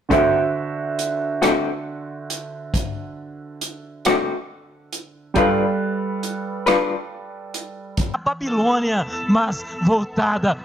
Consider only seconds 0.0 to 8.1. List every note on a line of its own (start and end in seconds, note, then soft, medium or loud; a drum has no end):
0.09 5.30 D3 soft
0.09 0.37 D3 medium
0.09 0.37 A3 medium
0.09 0.38 C4 medium
0.09 5.31 F#4 soft
0.09 0.38 F#4 medium
0.09 5.31 C5 soft
0.09 5.32 E5 medium
0.09 kick medium
0.09 closed hi-hat medium
0.99 closed hi-hat soft
1.42 1.69 D3 soft
1.42 1.68 A3 soft
1.42 1.69 C4 soft
1.42 1.68 F#4 soft
1.42 cross-stick medium
1.42 closed hi-hat medium
2.30 closed hi-hat soft
2.74 kick medium
2.74 closed hi-hat medium
3.61 closed hi-hat soft
4.05 4.32 D3 soft
4.05 4.32 A3 soft
4.05 4.32 C4 soft
4.05 4.32 F#4 medium
4.05 cross-stick medium
4.05 closed hi-hat medium
4.93 closed hi-hat soft
5.34 8.14 G3 medium
5.34 5.62 G3 medium
5.34 5.62 D4 medium
5.34 5.62 F4 medium
5.34 8.14 A4 soft
5.34 8.14 B4 soft
5.34 5.63 B4 medium
5.34 8.14 F5 medium
5.34 kick medium
5.34 closed hi-hat medium
6.23 closed hi-hat soft
6.66 6.93 G3 soft
6.66 6.93 D4 soft
6.66 6.93 F4 medium
6.66 6.93 B4 medium
6.66 cross-stick medium
6.66 closed hi-hat medium
7.54 closed hi-hat soft
7.97 kick medium
7.97 closed hi-hat medium